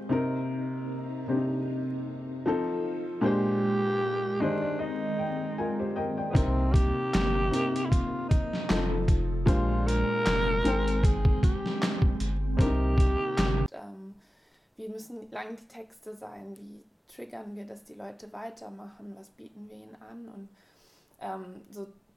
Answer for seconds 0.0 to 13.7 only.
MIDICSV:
0, 0, Header, 1, 6, 480
1, 0, Start_track
1, 0, Key_signature, -3, "minor"
1, 0, Tempo, 779221
1, 72, Time_signature, 4, 2, 24, 8
1, 8416, End_track
2, 0, Start_track
2, 0, Title_t, "Tenor saxophone"
2, 0, Program_c, 0, 66
2, 2007, Note_on_c, 0, 67, 111
2, 2717, Note_on_c, 0, 62, 94
2, 2726, Note_off_c, 0, 67, 0
2, 2962, Note_on_c, 0, 63, 87
2, 2971, Note_off_c, 0, 62, 0
2, 3677, Note_off_c, 0, 63, 0
2, 3882, Note_on_c, 0, 59, 63
2, 3920, Note_on_c, 0, 60, 90
2, 3929, Note_off_c, 0, 59, 0
2, 4144, Note_on_c, 0, 67, 115
2, 4153, Note_off_c, 0, 60, 0
2, 4837, Note_on_c, 0, 64, 68
2, 4846, Note_off_c, 0, 67, 0
2, 4862, Note_on_c, 0, 65, 95
2, 4872, Note_off_c, 0, 64, 0
2, 5103, Note_off_c, 0, 65, 0
2, 5106, Note_on_c, 0, 63, 85
2, 5565, Note_off_c, 0, 63, 0
2, 5838, Note_on_c, 0, 65, 94
2, 6081, Note_on_c, 0, 70, 122
2, 6090, Note_off_c, 0, 65, 0
2, 6809, Note_on_c, 0, 68, 96
2, 6818, Note_off_c, 0, 70, 0
2, 7041, Note_off_c, 0, 68, 0
2, 7045, Note_on_c, 0, 67, 93
2, 7494, Note_off_c, 0, 67, 0
2, 7771, Note_on_c, 0, 67, 117
2, 8416, Note_off_c, 0, 67, 0
2, 8416, End_track
3, 0, Start_track
3, 0, Title_t, "Felt piano"
3, 0, Program_c, 1, 0
3, 0, Control_c, 1, 64, 127
3, 0, Note_on_c, 1, 51, 86
3, 0, Note_on_c, 1, 56, 93
3, 0, Note_on_c, 1, 67, 87
3, 0, Note_on_c, 1, 72, 106
3, 57, Note_on_c, 1, 48, 96
3, 64, Note_on_c, 1, 60, 81
3, 67, Note_on_c, 1, 63, 86
3, 75, Note_on_c, 1, 70, 109
3, 79, Control_c, 1, 64, 0
3, 81, Note_off_c, 1, 51, 0
3, 84, Note_off_c, 1, 56, 0
3, 84, Note_off_c, 1, 67, 0
3, 86, Note_off_c, 1, 72, 0
3, 201, Control_c, 1, 64, 127
3, 737, Note_off_c, 1, 48, 0
3, 741, Note_off_c, 1, 60, 0
3, 742, Note_off_c, 1, 63, 0
3, 747, Note_off_c, 1, 70, 0
3, 790, Note_on_c, 1, 48, 76
3, 794, Note_on_c, 1, 60, 74
3, 797, Note_on_c, 1, 62, 47
3, 805, Note_on_c, 1, 67, 73
3, 838, Note_on_c, 1, 63, 64
3, 839, Note_off_c, 1, 62, 0
3, 1509, Note_off_c, 1, 60, 0
3, 1511, Note_off_c, 1, 48, 0
3, 1513, Note_off_c, 1, 63, 0
3, 1513, Note_on_c, 1, 53, 102
3, 1518, Note_on_c, 1, 60, 93
3, 1519, Note_off_c, 1, 67, 0
3, 1521, Control_c, 1, 64, 0
3, 1522, Note_on_c, 1, 63, 95
3, 1527, Note_on_c, 1, 69, 117
3, 1618, Control_c, 1, 64, 127
3, 1961, Note_off_c, 1, 53, 0
3, 1964, Note_off_c, 1, 60, 0
3, 1966, Note_off_c, 1, 63, 0
3, 1968, Note_off_c, 1, 69, 0
3, 1978, Note_on_c, 1, 46, 102
3, 1981, Note_on_c, 1, 56, 100
3, 1986, Note_on_c, 1, 62, 101
3, 1990, Note_on_c, 1, 67, 103
3, 1996, Note_on_c, 1, 72, 111
3, 2000, Control_c, 1, 64, 0
3, 2104, Control_c, 1, 64, 127
3, 2658, Note_off_c, 1, 46, 0
3, 2660, Note_off_c, 1, 56, 0
3, 2662, Note_off_c, 1, 62, 0
3, 2664, Note_off_c, 1, 67, 0
3, 2667, Note_off_c, 1, 72, 0
3, 2713, Note_on_c, 1, 56, 83
3, 2718, Note_on_c, 1, 51, 75
3, 2721, Control_c, 1, 64, 0
3, 2721, Note_on_c, 1, 75, 74
3, 2725, Note_on_c, 1, 67, 82
3, 2730, Note_on_c, 1, 72, 91
3, 2822, Control_c, 1, 64, 127
3, 2841, Note_off_c, 1, 75, 0
3, 2847, Note_on_c, 1, 74, 71
3, 2946, Note_off_c, 1, 74, 0
3, 2951, Note_on_c, 1, 75, 72
3, 3175, Note_off_c, 1, 75, 0
3, 3196, Note_on_c, 1, 79, 66
3, 3417, Note_off_c, 1, 79, 0
3, 3439, Note_off_c, 1, 67, 0
3, 3439, Note_on_c, 1, 70, 64
3, 3439, Note_on_c, 1, 80, 67
3, 3441, Note_off_c, 1, 72, 0
3, 3443, Note_on_c, 1, 65, 54
3, 3562, Note_off_c, 1, 70, 0
3, 3564, Note_off_c, 1, 65, 0
3, 3568, Note_on_c, 1, 72, 60
3, 3570, Note_on_c, 1, 67, 55
3, 3610, Note_off_c, 1, 56, 0
3, 3612, Note_off_c, 1, 51, 0
3, 3659, Note_off_c, 1, 80, 0
3, 3669, Note_off_c, 1, 67, 0
3, 3669, Note_off_c, 1, 72, 0
3, 3670, Note_on_c, 1, 75, 69
3, 3671, Note_on_c, 1, 79, 68
3, 3677, Note_on_c, 1, 70, 58
3, 3793, Note_off_c, 1, 79, 0
3, 3797, Note_off_c, 1, 75, 0
3, 3801, Note_off_c, 1, 70, 0
3, 3802, Note_on_c, 1, 79, 66
3, 3806, Note_on_c, 1, 74, 50
3, 3899, Note_on_c, 1, 48, 98
3, 3902, Note_on_c, 1, 60, 82
3, 3908, Note_on_c, 1, 63, 82
3, 3912, Note_on_c, 1, 70, 86
3, 3919, Control_c, 1, 64, 0
3, 4022, Control_c, 1, 64, 127
3, 4032, Note_off_c, 1, 79, 0
3, 4034, Note_off_c, 1, 74, 0
3, 4579, Note_off_c, 1, 48, 0
3, 4580, Note_off_c, 1, 60, 0
3, 4583, Note_off_c, 1, 63, 0
3, 4585, Note_off_c, 1, 70, 0
3, 4624, Note_on_c, 1, 48, 76
3, 4626, Note_on_c, 1, 60, 57
3, 4632, Note_on_c, 1, 63, 60
3, 4638, Note_on_c, 1, 70, 77
3, 5347, Note_off_c, 1, 60, 0
3, 5348, Note_off_c, 1, 48, 0
3, 5350, Note_off_c, 1, 63, 0
3, 5353, Note_on_c, 1, 53, 78
3, 5355, Note_off_c, 1, 70, 0
3, 5356, Note_on_c, 1, 60, 72
3, 5360, Note_on_c, 1, 63, 75
3, 5362, Control_c, 1, 64, 0
3, 5367, Note_on_c, 1, 69, 84
3, 5469, Control_c, 1, 64, 127
3, 5801, Note_off_c, 1, 53, 0
3, 5803, Note_off_c, 1, 60, 0
3, 5805, Note_off_c, 1, 63, 0
3, 5808, Note_off_c, 1, 69, 0
3, 5824, Note_on_c, 1, 46, 110
3, 5827, Note_on_c, 1, 56, 94
3, 5833, Note_on_c, 1, 62, 98
3, 5835, Note_on_c, 1, 67, 90
3, 5839, Note_on_c, 1, 72, 115
3, 5841, Control_c, 1, 64, 0
3, 5951, Control_c, 1, 64, 127
3, 6501, Note_off_c, 1, 46, 0
3, 6502, Note_off_c, 1, 56, 0
3, 6505, Note_off_c, 1, 62, 0
3, 6506, Note_off_c, 1, 67, 0
3, 6508, Note_off_c, 1, 72, 0
3, 6557, Note_on_c, 1, 56, 86
3, 6561, Control_c, 1, 64, 0
3, 6561, Note_on_c, 1, 63, 85
3, 6567, Note_on_c, 1, 79, 88
3, 6570, Note_on_c, 1, 72, 100
3, 6669, Control_c, 1, 64, 127
3, 7452, Note_off_c, 1, 56, 0
3, 7454, Note_off_c, 1, 63, 0
3, 7457, Note_off_c, 1, 79, 0
3, 7458, Note_off_c, 1, 72, 0
3, 7743, Note_on_c, 1, 48, 97
3, 7750, Note_on_c, 1, 60, 91
3, 7756, Note_on_c, 1, 62, 71
3, 7761, Control_c, 1, 64, 0
3, 7761, Note_on_c, 1, 70, 104
3, 7796, Note_on_c, 1, 63, 94
3, 7798, Note_off_c, 1, 62, 0
3, 7878, Control_c, 1, 64, 127
3, 8416, Note_off_c, 1, 48, 0
3, 8416, Note_off_c, 1, 60, 0
3, 8416, Note_off_c, 1, 63, 0
3, 8416, Note_off_c, 1, 70, 0
3, 8416, End_track
4, 0, Start_track
4, 0, Title_t, "String machine"
4, 0, Program_c, 2, 50
4, 74, Note_on_c, 2, 48, 84
4, 74, Note_on_c, 2, 63, 90
4, 75, Note_on_c, 2, 58, 80
4, 1499, Note_off_c, 2, 48, 0
4, 1499, Note_off_c, 2, 58, 0
4, 1515, Note_on_c, 2, 69, 90
4, 1517, Note_on_c, 2, 53, 81
4, 1974, Note_off_c, 2, 63, 0
4, 1989, Note_off_c, 2, 69, 0
4, 1990, Note_off_c, 2, 53, 0
4, 1996, Note_on_c, 2, 58, 73
4, 1997, Note_on_c, 2, 56, 84
4, 1997, Note_on_c, 2, 62, 84
4, 2707, Note_off_c, 2, 58, 0
4, 2708, Note_off_c, 2, 62, 0
4, 2719, Note_on_c, 2, 51, 82
4, 2719, Note_on_c, 2, 60, 91
4, 3896, Note_off_c, 2, 56, 0
4, 3903, Note_off_c, 2, 60, 0
4, 3904, Note_off_c, 2, 51, 0
4, 3912, Note_on_c, 2, 48, 89
4, 3913, Note_on_c, 2, 63, 89
4, 3915, Note_on_c, 2, 58, 78
4, 5338, Note_off_c, 2, 48, 0
4, 5339, Note_off_c, 2, 58, 0
4, 5339, Note_off_c, 2, 63, 0
4, 5356, Note_on_c, 2, 69, 80
4, 5357, Note_on_c, 2, 53, 77
4, 5358, Note_on_c, 2, 63, 70
4, 5830, Note_off_c, 2, 53, 0
4, 5830, Note_off_c, 2, 63, 0
4, 5830, Note_off_c, 2, 69, 0
4, 5835, Note_on_c, 2, 58, 71
4, 5837, Note_on_c, 2, 56, 85
4, 5838, Note_on_c, 2, 62, 83
4, 6547, Note_off_c, 2, 58, 0
4, 6548, Note_off_c, 2, 62, 0
4, 6555, Note_on_c, 2, 60, 73
4, 6556, Note_on_c, 2, 79, 91
4, 7735, Note_off_c, 2, 56, 0
4, 7742, Note_off_c, 2, 60, 0
4, 7742, Note_off_c, 2, 79, 0
4, 7750, Note_on_c, 2, 58, 78
4, 7751, Note_on_c, 2, 51, 92
4, 7753, Note_on_c, 2, 48, 81
4, 8416, Note_off_c, 2, 48, 0
4, 8416, Note_off_c, 2, 51, 0
4, 8416, Note_off_c, 2, 58, 0
4, 8416, End_track
5, 0, Start_track
5, 0, Title_t, "Sub bass"
5, 0, Program_c, 3, 38
5, 3916, Note_on_c, 3, 36, 98
5, 4266, Note_off_c, 3, 36, 0
5, 4401, Note_on_c, 3, 31, 98
5, 4623, Note_off_c, 3, 31, 0
5, 5361, Note_on_c, 3, 29, 102
5, 5837, Note_on_c, 3, 34, 97
5, 5846, Note_off_c, 3, 29, 0
5, 6187, Note_off_c, 3, 34, 0
5, 6324, Note_on_c, 3, 29, 94
5, 6545, Note_off_c, 3, 29, 0
5, 6559, Note_on_c, 3, 32, 92
5, 7011, Note_off_c, 3, 32, 0
5, 7517, Note_on_c, 3, 31, 95
5, 7741, Note_off_c, 3, 31, 0
5, 7757, Note_on_c, 3, 36, 105
5, 8107, Note_off_c, 3, 36, 0
5, 8241, Note_on_c, 3, 31, 97
5, 8416, Note_off_c, 3, 31, 0
5, 8416, End_track
6, 0, Start_track
6, 0, Title_t, "Drums"
6, 3911, Note_on_c, 9, 36, 97
6, 3920, Note_on_c, 9, 42, 71
6, 3973, Note_off_c, 9, 36, 0
6, 3981, Note_off_c, 9, 42, 0
6, 4152, Note_on_c, 9, 36, 90
6, 4162, Note_on_c, 9, 42, 71
6, 4213, Note_off_c, 9, 36, 0
6, 4223, Note_off_c, 9, 42, 0
6, 4397, Note_on_c, 9, 42, 77
6, 4398, Note_on_c, 9, 39, 76
6, 4402, Note_on_c, 9, 38, 107
6, 4458, Note_off_c, 9, 42, 0
6, 4460, Note_off_c, 9, 39, 0
6, 4464, Note_off_c, 9, 38, 0
6, 4642, Note_on_c, 9, 42, 61
6, 4703, Note_off_c, 9, 42, 0
6, 4778, Note_on_c, 9, 42, 43
6, 4840, Note_off_c, 9, 42, 0
6, 4877, Note_on_c, 9, 36, 87
6, 4882, Note_on_c, 9, 42, 73
6, 4939, Note_off_c, 9, 36, 0
6, 4943, Note_off_c, 9, 42, 0
6, 5120, Note_on_c, 9, 36, 94
6, 5120, Note_on_c, 9, 42, 61
6, 5181, Note_off_c, 9, 36, 0
6, 5182, Note_off_c, 9, 42, 0
6, 5257, Note_on_c, 9, 38, 33
6, 5319, Note_off_c, 9, 38, 0
6, 5358, Note_on_c, 9, 39, 87
6, 5361, Note_on_c, 9, 38, 108
6, 5368, Note_on_c, 9, 42, 69
6, 5419, Note_off_c, 9, 39, 0
6, 5423, Note_off_c, 9, 38, 0
6, 5429, Note_off_c, 9, 42, 0
6, 5594, Note_on_c, 9, 36, 95
6, 5595, Note_on_c, 9, 42, 64
6, 5656, Note_off_c, 9, 36, 0
6, 5657, Note_off_c, 9, 42, 0
6, 5833, Note_on_c, 9, 36, 108
6, 5841, Note_on_c, 9, 42, 73
6, 5895, Note_off_c, 9, 36, 0
6, 5903, Note_off_c, 9, 42, 0
6, 6088, Note_on_c, 9, 42, 77
6, 6150, Note_off_c, 9, 42, 0
6, 6320, Note_on_c, 9, 42, 80
6, 6321, Note_on_c, 9, 39, 85
6, 6325, Note_on_c, 9, 38, 102
6, 6381, Note_off_c, 9, 42, 0
6, 6383, Note_off_c, 9, 39, 0
6, 6386, Note_off_c, 9, 38, 0
6, 6562, Note_on_c, 9, 42, 54
6, 6624, Note_off_c, 9, 42, 0
6, 6700, Note_on_c, 9, 42, 42
6, 6761, Note_off_c, 9, 42, 0
6, 6798, Note_on_c, 9, 36, 94
6, 6804, Note_on_c, 9, 42, 76
6, 6860, Note_off_c, 9, 36, 0
6, 6865, Note_off_c, 9, 42, 0
6, 6930, Note_on_c, 9, 36, 102
6, 6991, Note_off_c, 9, 36, 0
6, 7041, Note_on_c, 9, 36, 97
6, 7045, Note_on_c, 9, 42, 59
6, 7102, Note_off_c, 9, 36, 0
6, 7107, Note_off_c, 9, 42, 0
6, 7181, Note_on_c, 9, 38, 33
6, 7242, Note_off_c, 9, 38, 0
6, 7284, Note_on_c, 9, 39, 87
6, 7287, Note_on_c, 9, 38, 103
6, 7293, Note_on_c, 9, 42, 73
6, 7345, Note_off_c, 9, 39, 0
6, 7349, Note_off_c, 9, 38, 0
6, 7355, Note_off_c, 9, 42, 0
6, 7404, Note_on_c, 9, 36, 89
6, 7465, Note_off_c, 9, 36, 0
6, 7517, Note_on_c, 9, 42, 60
6, 7578, Note_off_c, 9, 42, 0
6, 7754, Note_on_c, 9, 36, 106
6, 7765, Note_on_c, 9, 42, 70
6, 7816, Note_off_c, 9, 36, 0
6, 7827, Note_off_c, 9, 42, 0
6, 7994, Note_on_c, 9, 36, 94
6, 8007, Note_on_c, 9, 42, 70
6, 8055, Note_off_c, 9, 36, 0
6, 8069, Note_off_c, 9, 42, 0
6, 8240, Note_on_c, 9, 42, 83
6, 8242, Note_on_c, 9, 39, 82
6, 8246, Note_on_c, 9, 38, 96
6, 8302, Note_off_c, 9, 42, 0
6, 8304, Note_off_c, 9, 39, 0
6, 8307, Note_off_c, 9, 38, 0
6, 8416, End_track
0, 0, End_of_file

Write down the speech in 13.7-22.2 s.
Ähm, wie müssen lang die Texte sein? Wie triggern wir, dass die Leute weitermachen, was bieten wir ihnen an und ähm, so